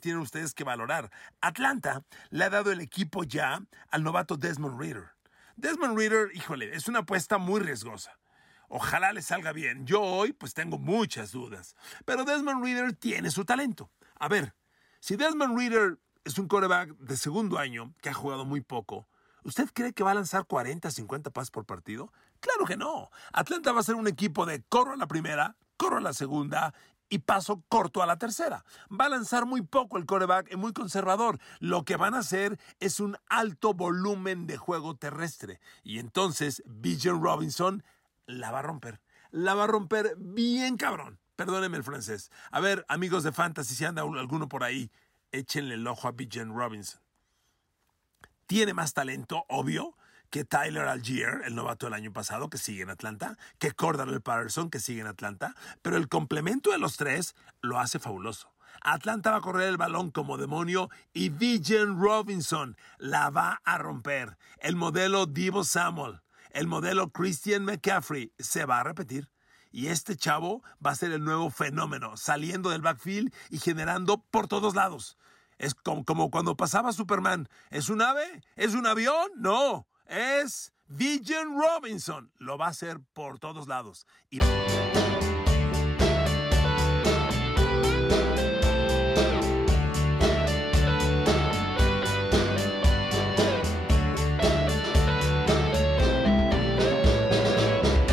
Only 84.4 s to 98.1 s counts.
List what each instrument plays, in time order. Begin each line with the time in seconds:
Already playing: overdriven electric guitar G3 D4
84.40 fingered electric bass G1, twelve-string acoustic guitar G3 B3 D4 F#4, overdriven electric guitar B4, lead electric guitar D5, kick, closed hi-hat
84.67 fingered electric bass G1, overdriven electric guitar F#4, snare, closed hi-hat
84.93 fingered electric bass G1, twelve-string acoustic guitar G3 B3 D4 F#4, overdriven electric guitar B4, snare, closed hi-hat
85.20 fingered electric bass E2, overdriven electric guitar D4, closed hi-hat
85.46 fingered electric bass D2, twelve-string acoustic guitar D3 F#3 A3 D4 F#4, overdriven electric guitar D3, kick, closed hi-hat
85.71 fingered electric bass D2, twelve-string acoustic guitar A3 D4 F#4, overdriven electric guitar D4, closed hi-hat
85.99 fingered electric bass D2, overdriven electric guitar D3, twelve-string acoustic guitar F#3 A3 D4 F#4, lead electric guitar E5, kick, snare, closed hi-hat
86.25 twelve-string acoustic guitar A3 D4 F#4, overdriven electric guitar D4, lead electric guitar D5, closed hi-hat
86.51 fingered electric bass D2, twelve-string acoustic guitar D3 F#3 A3 D4 F#4, overdriven electric guitar A4, kick, closed hi-hat
86.64 lead electric guitar B4
86.77 fingered electric bass D2, overdriven electric guitar F#4, closed hi-hat
87.03 fingered electric bass D2, twelve-string acoustic guitar F#3 A3 D4 F#4, lead electric guitar A4, overdriven electric guitar A4, snare, closed hi-hat
87.30 fingered electric bass B1, overdriven electric guitar D4, lead electric guitar A4, closed hi-hat
87.57 fingered electric bass C2, overdriven electric guitar C3, twelve-string acoustic guitar C3 E3 A3 E4 G4, lead electric guitar B4, kick, closed hi-hat
87.83 fingered electric bass C2, overdriven electric guitar E3, twelve-string acoustic guitar A3 E4 G4, lead electric guitar B4, closed hi-hat
88.09 fingered electric bass C2, twelve-string acoustic guitar E3 A3 E4 G4, overdriven electric guitar A3, kick, snare, closed hi-hat
88.36 overdriven electric guitar G3, twelve-string acoustic guitar A3 E4 G4, lead electric guitar C5, closed hi-hat
88.62 fingered electric bass C2, twelve-string acoustic guitar C3 E3 A3 E4 G4, overdriven electric guitar A4, lead electric guitar C5, kick, closed hi-hat
88.88 fingered electric bass C2, overdriven electric guitar E4, closed hi-hat
89.15 fingered electric bass C2, twelve-string acoustic guitar E3 A3 E4 G4, overdriven electric guitar A4, snare, closed hi-hat
89.41 fingered electric bass C2, overdriven electric guitar G3, closed hi-hat
89.67 fingered electric bass D2, twelve-string acoustic guitar D3 F#3 A3 D4 F#4, overdriven electric guitar D3, kick, closed hi-hat
89.94 fingered electric bass D2, overdriven electric guitar D4, closed hi-hat
90.19 fingered electric bass D2, overdriven electric guitar D3, twelve-string acoustic guitar F#3 A3 D4 F#4, lead electric guitar E5, kick, snare, closed hi-hat
90.47 overdriven electric guitar D4, lead electric guitar D5, closed hi-hat
90.73 fingered electric bass D2, twelve-string acoustic guitar D3 F#3 A3 D4 F#4, overdriven electric guitar A4, kick, closed hi-hat
90.87 lead electric guitar B4
91.00 fingered electric bass D2, overdriven electric guitar F#4, closed hi-hat
91.25 fingered electric bass D2, twelve-string acoustic guitar F#3 A3 D4 F#4, overdriven electric guitar A4, lead electric guitar A4, snare, closed hi-hat
91.51 fingered electric bass F#1, overdriven electric guitar D4, lead electric guitar A4, closed hi-hat
91.77 fingered electric bass G1, twelve-string acoustic guitar G3 B3 D4 F#4, overdriven electric guitar G3, lead electric guitar B4, kick, closed hi-hat
92.03 fingered electric bass G1, twelve-string acoustic guitar B3 D4 F#4, overdriven electric guitar D4, lead electric guitar B4, closed hi-hat
92.31 fingered electric bass G1, twelve-string acoustic guitar G3 B3 D4 F#4, overdriven electric guitar G3, kick, snare, closed hi-hat
92.56 twelve-string acoustic guitar B3 D4 F#4, overdriven electric guitar D4, lead electric guitar D5, closed hi-hat
92.83 fingered electric bass G1, twelve-string acoustic guitar G3 B3 D4 F#4, overdriven electric guitar B4, lead electric guitar D5, kick, closed hi-hat
93.11 fingered electric bass G1, overdriven electric guitar F#4, snare, closed hi-hat
93.36 fingered electric bass G1, twelve-string acoustic guitar G3 B3 D4 F#4, overdriven electric guitar B4, snare, closed hi-hat
93.63 fingered electric bass E2, overdriven electric guitar D4, closed hi-hat
93.89 fingered electric bass D2, twelve-string acoustic guitar D3 F#3 A3 D4 F#4, overdriven electric guitar D3, kick, closed hi-hat
94.14 fingered electric bass D2, twelve-string acoustic guitar A3 D4 F#4, overdriven electric guitar D4, closed hi-hat
94.40 fingered electric bass D2, overdriven electric guitar D3, twelve-string acoustic guitar F#3 A3 D4 F#4, lead electric guitar E5, kick, snare, closed hi-hat
94.67 twelve-string acoustic guitar A3 D4 F#4, overdriven electric guitar D4, lead electric guitar D5, closed hi-hat
94.83 snare
94.94 fingered electric bass D2, twelve-string acoustic guitar D3 F#3 A3 D4 F#4, overdriven electric guitar A4, kick, closed hi-hat
95.07 lead electric guitar B4
95.20 fingered electric bass D2, overdriven electric guitar F#4, closed hi-hat
95.46 fingered electric bass D2, twelve-string acoustic guitar F#3 A3 D4 F#4, overdriven electric guitar A4, lead electric guitar A4, snare, closed hi-hat
95.73 fingered electric bass D2, overdriven electric guitar D4, lead electric guitar C#5, closed hi-hat
95.98 fingered electric bass C2, twelve-string acoustic guitar C3 E3 A3 E4 G4, overdriven electric guitar C3, lead electric guitar C5, kick, snare
96.24 fingered electric bass C2, overdriven electric guitar E3, lead electric guitar E5, high tom
96.39 kick
96.50 fingered electric bass B1, twelve-string acoustic guitar E3 A3 E4 G4, overdriven electric guitar A3, lead electric guitar D5, kick, mid tom
96.76 overdriven electric guitar G3, twelve-string acoustic guitar A3 E4 G4, lead electric guitar C#5, snare
96.91 mid tom
97.03 fingered electric bass A1, overdriven electric guitar A2, twelve-string acoustic guitar A3 C#4 E4 B4, kick, snare
97.29 fingered electric bass A1, overdriven electric guitar B3, snare
97.44 snare
97.56 fingered electric bass A1, twelve-string acoustic guitar A3 C#4 E4 B4, overdriven electric guitar E4, snare
97.81 fingered electric bass C#2, overdriven electric guitar C#4, snare
97.96 kick
98.08 fingered electric bass B1, twelve-string acoustic guitar B2 F#3 C#4 D4, kick, crash